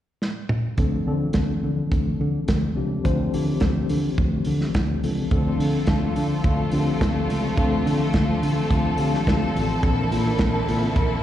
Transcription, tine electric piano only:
0.77 0.99 F3 medium
0.77 1.00 C4 medium
0.77 1.00 D4 medium
0.77 1.00 A4 medium
1.06 1.13 E3 medium
1.06 1.93 C4 medium
1.06 1.93 D4 medium
1.06 1.93 A4 medium
1.13 1.96 F3 medium
2.76 2.98 F3 medium
2.76 2.98 C4 medium
2.76 2.98 D4 medium
2.76 2.98 G4 medium
3.03 3.26 F3 medium
3.03 3.26 C4 medium
3.03 3.26 D4 medium
3.03 3.27 C5 medium
3.33 3.40 E3 medium
3.33 4.19 C4 medium
3.33 4.20 D4 medium
3.33 4.20 G4 medium
3.40 4.23 F3 medium
5.03 5.24 F3 medium
5.03 5.25 C4 medium
5.03 5.25 D4 medium
5.03 5.25 A4 medium
5.32 6.17 F3 medium
5.32 6.17 C4 medium
5.32 6.18 D4 medium
5.32 6.18 A4 medium
6.73 7.37 F3 medium
6.73 7.37 C4 medium
6.73 7.37 D4 medium
6.73 6.80 G4 medium
6.80 7.41 A4 medium
7.57 7.64 E3 medium
7.57 8.43 C4 medium
7.57 8.43 D4 medium
7.57 8.43 A4 medium
7.63 8.46 F3 medium
8.98 9.63 F3 medium
8.98 9.63 C4 medium
8.98 9.63 D4 medium
8.98 9.63 G4 medium
9.81 10.68 E3 medium
9.81 10.68 C4 medium
9.81 10.68 D4 medium
9.81 10.69 A4 medium

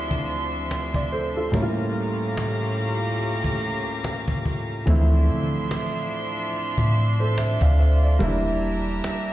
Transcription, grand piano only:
0.00 1.49 D2 medium
0.00 1.49 F3 medium
0.00 1.50 A3 medium
0.00 1.50 C4 medium
0.00 0.71 E4 medium
0.00 1.55 G4 medium
0.00 1.56 A#4 medium
0.95 1.11 D5 medium
1.12 1.35 A4 medium
1.12 1.35 C5 medium
1.36 1.61 F4 medium
1.36 1.76 A4 medium
1.52 4.82 A2 medium
1.52 4.83 G3 medium
1.52 4.83 A#3 medium
1.52 4.84 C#4 medium
1.56 1.62 E4 medium
1.62 4.87 F4 medium
4.86 4.94 E3 medium
4.86 7.33 A3 medium
4.86 7.34 C4 medium
4.90 7.35 F3 medium
4.90 7.34 E4 medium
7.20 7.37 A4 soft
7.20 7.36 C5 medium
7.38 7.61 C5 medium
7.38 7.60 E5 medium
7.62 7.78 D5 medium
7.62 7.78 F5 medium
7.79 8.02 C5 medium
7.79 8.02 E5 medium
8.04 8.43 D5 medium
8.19 9.32 G3 medium
8.19 9.32 A#3 medium
8.19 9.32 D4 medium
8.19 9.32 E4 medium

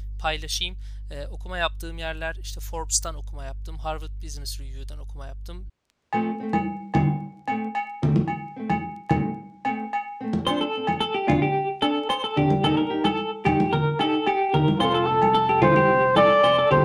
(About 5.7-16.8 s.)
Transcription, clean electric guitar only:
10.47 10.60 C5 medium
10.61 10.86 A4 medium
11.00 11.14 A4 medium
11.14 11.27 G4 medium
11.28 11.41 F4 medium
11.42 11.68 G4 medium
11.82 12.08 A4 medium
12.10 12.23 C5 medium
12.24 12.36 A4 medium
12.37 12.63 G4 medium
12.64 12.77 A4 medium
12.77 13.03 A#4 medium
13.05 13.31 A4 medium
13.45 13.71 G4 medium
13.73 13.98 A#4 medium
14.01 14.26 A4 medium
14.27 14.53 G4 medium
14.54 14.79 A#4 medium
14.80 14.93 C5 medium
14.94 15.20 A4 medium
15.35 15.48 A4 medium
15.49 15.61 G4 medium
15.62 15.75 F4 medium
15.76 16.02 G4 medium
16.16 16.42 A4 medium
16.44 16.56 C5 medium
16.58 16.70 A4 medium
16.71 16.85 G4 medium

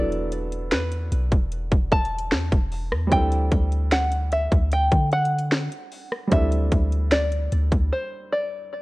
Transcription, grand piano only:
0.00 3.06 F#3 medium
0.00 3.07 B3 medium
0.00 3.08 D4 medium
0.00 3.09 E4 medium
0.00 3.10 A4 medium
3.07 6.26 G3 medium
3.07 6.27 C4 medium
3.12 6.28 D4 medium
3.12 6.29 E4 medium
3.16 6.30 A4 medium
6.28 8.81 G3 medium
6.28 8.81 C4 medium
6.32 8.81 D4 medium
6.32 8.81 E4 medium
6.36 8.81 A4 medium

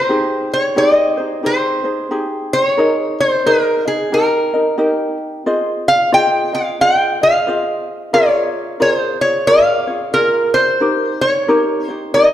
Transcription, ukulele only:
0.00 0.10 G#4 medium
0.09 0.77 D#4 medium
0.09 0.75 G4 medium
0.09 0.77 G#4 medium
0.76 1.18 D#4 medium
0.76 1.17 G4 medium
0.76 1.17 G#4 medium
0.76 1.16 C5 medium
1.17 1.42 D#4 soft
1.17 1.43 G#4 soft
1.17 1.44 C5 medium
1.43 1.84 D#4 medium
1.43 1.84 G4 medium
1.43 1.84 G#4 medium
1.43 1.83 C5 medium
1.84 2.10 D#4 soft
1.84 2.10 G#4 soft
1.84 2.11 C5 medium
2.11 2.78 D#4 medium
2.11 2.77 G4 medium
2.11 2.77 G#4 medium
2.77 3.46 D#4 medium
2.77 3.45 G#4 medium
2.77 3.46 A#4 medium
2.77 3.47 D#5 medium
3.46 3.86 D#4 medium
3.46 3.85 G#4 medium
3.46 3.86 A#4 medium
3.46 3.84 D#5 medium
3.85 4.11 D#4 soft
3.85 4.12 G#4 soft
3.85 4.12 D#5 soft
4.12 4.53 D#4 medium
4.12 4.53 G4 medium
4.12 4.53 A#4 medium
4.12 4.52 D#5 medium
4.54 4.77 D#4 soft
4.54 4.78 A#4 soft
4.54 4.78 D#5 soft
4.78 5.46 D#4 medium
4.78 5.45 G4 medium
4.78 5.46 A#4 medium
4.78 5.47 D#5 medium
5.46 6.12 F4 medium
5.46 6.13 G#4 medium
5.46 6.11 C5 medium
5.46 6.12 D#5 medium
6.12 6.53 F4 medium
6.12 6.53 G#4 medium
6.12 6.53 C5 medium
6.12 6.52 D#5 medium
6.53 6.80 F4 soft
6.53 6.80 G#4 soft
6.53 6.79 D#5 soft
6.81 7.21 F4 medium
6.81 7.21 G#4 medium
6.81 7.21 C5 medium
6.81 7.20 D#5 medium
7.21 7.47 F4 soft
7.21 7.47 G#4 soft
7.21 7.47 D#5 soft
7.47 8.14 F4 medium
7.47 8.14 G#4 medium
7.47 8.13 C5 medium
7.47 8.15 D#5 medium
8.13 8.79 F4 medium
8.13 8.80 G#4 medium
8.13 8.79 A#4 medium
8.13 9.21 C#5 medium
8.80 9.21 F4 medium
8.80 9.21 G#4 medium
8.80 9.21 A#4 medium
9.21 9.47 F4 soft
9.21 9.47 G#4 soft
9.21 9.47 C#5 soft
9.47 9.88 F4 medium
9.47 9.88 G#4 medium
9.47 9.88 A#4 medium
9.47 9.86 C#5 medium
9.87 10.13 F4 soft
9.87 10.13 G#4 soft
9.87 10.14 C#5 medium
10.14 10.80 F4 medium
10.14 10.81 G#4 medium
10.14 10.80 A#4 medium
10.80 11.48 D#4 medium
10.80 11.48 G4 medium
10.80 11.47 A#4 medium
11.48 11.89 D#4 medium
11.48 11.89 G4 medium
11.48 11.89 A#4 medium
11.48 11.87 C#5 medium
11.89 12.14 D#4 soft
11.89 12.15 G4 soft
11.89 12.15 C#5 soft
12.14 12.34 D#4 medium
12.14 12.34 G4 medium
12.14 12.34 A#4 medium
12.14 12.34 C#5 medium

